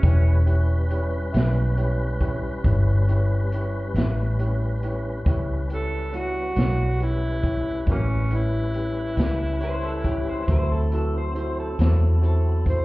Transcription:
Already playing: C#4
0.03 E1 G3 C#4 E4 G4 B4 C#5, kick, closed hi-hat
0.45 E4 G4 B4 C#5, closed hi-hat
0.89 E4 G4 B4 C#5, closed hi-hat
1.32 B1 E4 G4 B4 E5, closed hi-hat
1.37 snare
1.77 E4 G4 B4 C#5, closed hi-hat
2.20 E4 G4 B4 C#5, kick, closed hi-hat
2.64 G1 E4 G4 B4 C#5, kick, closed hi-hat
3.08 E4 G4 B4 C#5, closed hi-hat
3.52 E4 G4 B4 C#5, closed hi-hat
3.94 A1 E4 G4 B4 E5, snare, closed hi-hat
4.39 E4 G4 B4 C#5, closed hi-hat
4.83 E4 G4 B4 C#5, closed hi-hat
5.25 C#2 G3 C#4 E4 G4 B4 C#5, kick, closed hi-hat
5.70 E4 G4 B4 C#5, closed hi-hat
5.75 A4
6.12 G3 E4 F#4 B4 C#5, closed hi-hat
6.56 B1 G3 E4 B4 C#5, snare, closed hi-hat
7.00 E4 G4 B4 C#5, closed hi-hat
7.43 E4 G4 B4 C#5, kick, closed hi-hat
7.87 A1 E4 G4 B4 C#5, kick, closed hi-hat
7.91 F#3 A#3 C#4
8.30 E4 G4 B4 C#5, closed hi-hat
8.35 E4
8.74 E4 G4 B4 C#5, closed hi-hat
9.16 C#2 E4 G4 B4 E5, snare, closed hi-hat
9.60 E4 G4 B4 C5 C#5, closed hi-hat
9.85 A4
10.04 E4 G4 B4 C#5, kick, closed hi-hat
10.08 G4
10.29 C5
10.48 D2 F#3 C4 E4 F#4 A4 C5, kick, closed hi-hat
10.52 C5
10.72 A4
10.92 E4 F#4 A4 B4, closed hi-hat
11.18 C5
11.34 E4 F#4 A4 C5, closed hi-hat
11.38 C5
11.60 A4
11.78 E2 E4 F#4 A4 C5, snare, closed hi-hat
12.21 E4 F#4 A4 C5, closed hi-hat
12.25 A4
12.66 E4 F#4 A4 C5, kick, closed hi-hat

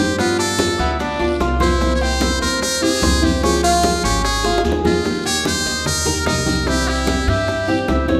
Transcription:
Already playing: G2 G4 C5
0.00 G3 A#3 D#4
0.18 G3 B3 F4, high bongo, high conga, long guiro, maracas
0.39 D4 A4, high bongo, high conga
0.59 G3 B3 F4, high bongo, high conga, short guiro, maracas
0.79 D2 B3 E4, short guiro, maracas
0.99 D4, muted nylon-string guitar stroke, high bongo, high conga, long guiro, maracas
1.19 D2 B3 D4 F4, high bongo, high conga, maracas
1.40 C2 G3 B3 F4, high bongo, low bongo, high conga, short guiro, maracas
1.60 B3 E4 F4 C5, high bongo, high conga, short guiro, maracas
1.80 C3 E3 A#3 C4 E4, high bongo, high conga, long guiro, maracas
1.95 C#5
2.01 G4 C5, high conga, maracas
2.21 E3 A#3 C4 E4, high bongo, high conga, short guiro, maracas
2.41 E2 A#4 C5, high conga, short guiro
2.62 A#4, muted nylon-string guitar stroke, high bongo, high conga, long guiro, maracas
2.82 E3 A#3 C4 E4 G4 G#4, high conga, maracas
3.01 C#2 E3 A#3 C4 E4 C5, high bongo, low bongo, high conga, short guiro, maracas
3.22 E3 A#3 C4 E4 G4, high conga, short guiro, maracas
3.42 C#3 F3 A#3 C#4 F4 G4 G#4, high bongo, high conga, long guiro, maracas
3.63 F4, high bongo, high conga, maracas
3.82 F3 A#3 F4 G#4, high bongo, high conga, short guiro, maracas
4.04 G#1 C#4 G4, short guiro, maracas
4.23 G#4, muted nylon-string guitar stroke, high bongo, high conga, long guiro, maracas
4.43 F3 A#3 F4 G#4, high bongo, high conga, maracas
4.58 high bongo
4.63 D#2 F3 A#3 F4 G#4, high conga, short guiro, maracas
4.72 low bongo
4.84 F3 A#3 F4 G#4 D#5, low bongo, high conga, short guiro, maracas
5.04 D#3 A#3 D#4 G4, high bongo, high conga, long guiro, maracas
5.25 G4 C#5, high conga, maracas
5.45 D#3 A#3 D#4 G4 C5, high bongo, high conga, short guiro, maracas
5.65 D#2 D#5, high conga, short guiro, maracas
5.86 A#4, muted nylon-string guitar stroke, high bongo, high conga, low conga, long guiro, maracas
6.05 A#3 D#4 G4 A#4, high conga, low conga, maracas
6.26 C2 D#3 A#3 D#4 G4 A#4, high bongo, low bongo, high conga, short guiro, maracas
6.46 A#3 D#4 G4, high conga, short guiro, maracas
6.66 C3 E3 G3 C4 E4 G4, high bongo, high conga, long guiro, maracas
6.87 E4 G4, high bongo, high conga, maracas
7.07 E3 G3 C4 E4, high bongo, high conga, short guiro, maracas
7.27 G2 E4 G4, short guiro, maracas
7.47 muted nylon-string guitar stroke, high bongo, high conga, long guiro, maracas
7.67 E3 G3 C4 E4 G4, high bongo, high conga, maracas
7.88 C#2 E3 G3 C4 E4 E5, high bongo, low bongo, high conga, short guiro, maracas
8.08 E3 G3 C4 E4 C#5, high bongo, high conga, short guiro, maracas

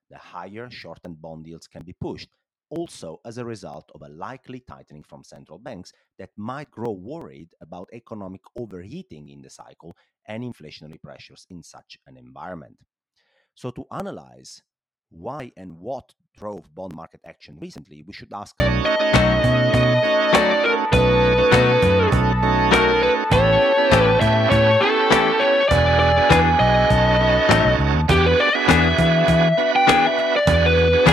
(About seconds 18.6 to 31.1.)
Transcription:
Already playing: B1 A3 C#4 D#4 F#4 A4 B4 D#5 A5
18.85 D#5, cajon slap
19.00 A3 C#4 D#4 F#4
19.14 B1 F#3 A3 D#4 F#4, cajon bass, cajon slap
19.44 B2, cajon bass
19.74 B2 D#5, cajon bass
20.03 A3 C#4 D#4 F#4, cajon slap
20.33 F#3 A3 D#4 F#4 D5, cajon slap
20.64 A#4, cajon slap
20.92 B1 A3 C#4 D#4 F#4 B4, cajon bass
21.23 cajon slap
21.38 A3 C#4 D#4 F#4
21.52 B2 F#3 A3 D#4 F#4, cajon bass, cajon slap
21.82 F#2, cajon bass
22.12 B1, cajon bass
22.42 A3 C#4 D#4 F#4, cajon slap
22.71 F#3 A3 D#4 F#4 A#4, cajon slap
23.02 B4, cajon slap
23.30 A1 B3 C#4 E4 G4 C#5 G5, cajon bass
23.61 cajon slap
23.77 B3 C#4 E4 G4
23.92 A1 E3 A3 C#4 G4, cajon bass, cajon slap
23.98 B4
24.21 A2 E5, cajon bass
24.50 A2 C#5, cajon bass
24.81 B3 C#4 E4 G4 A4, cajon slap
25.11 E3 A3 C#4 G4, cajon slap
25.40 C#5, cajon slap
25.69 E1 B3 D4 F#4 G#4 D5 E5 G#5, cajon bass
25.99 D5, cajon slap
26.17 B3 D4 F#4 G#4
26.29 E2 E3 B3 D4 G#4 B4, cajon bass, cajon slap
26.59 B1 D#5, cajon slap
26.89 B1 C#4 D#4 F#4 A4 B4 D#5 A5, cajon bass, cajon slap
27.20 C#4 D#4 F#4 A4, cajon slap
27.49 A1 F#3 A3 D#4, cajon slap
27.65 B1
27.79 C#2, cajon slap
27.95 D#2
28.08 E2 B3 D4 F#4 G4 G#4, cajon bass
28.26 B4, cajon slap
28.39 D5, cajon slap
28.55 B3 D4 F#4 G#4 E5
28.68 E2 E3 B3 D4 G#4, cajon bass, cajon slap
28.98 E3, cajon bass
29.28 E3, cajon bass
29.57 B3 D4 F#4 B4, cajon slap
29.76 G5
29.87 E3 B3 D4 G#4, cajon slap
30.06 E5
30.18 cajon slap
30.36 D5
30.47 E2 B3 D4 F#4 G#4, cajon bass
30.66 B4
30.77 cajon slap
30.92 B3 D4 F#4 G#4
31.06 E3 B3 D4 G#4, cajon bass, cajon slap

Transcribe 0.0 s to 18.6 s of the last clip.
the higher short end bond yields can be pushed, also as a result of a likely tightening from central banks that might grow worried about economic overheating in the cycle and inflationary pressures in such an environment. So, to analyze why and what drove bond market action recently, we should ask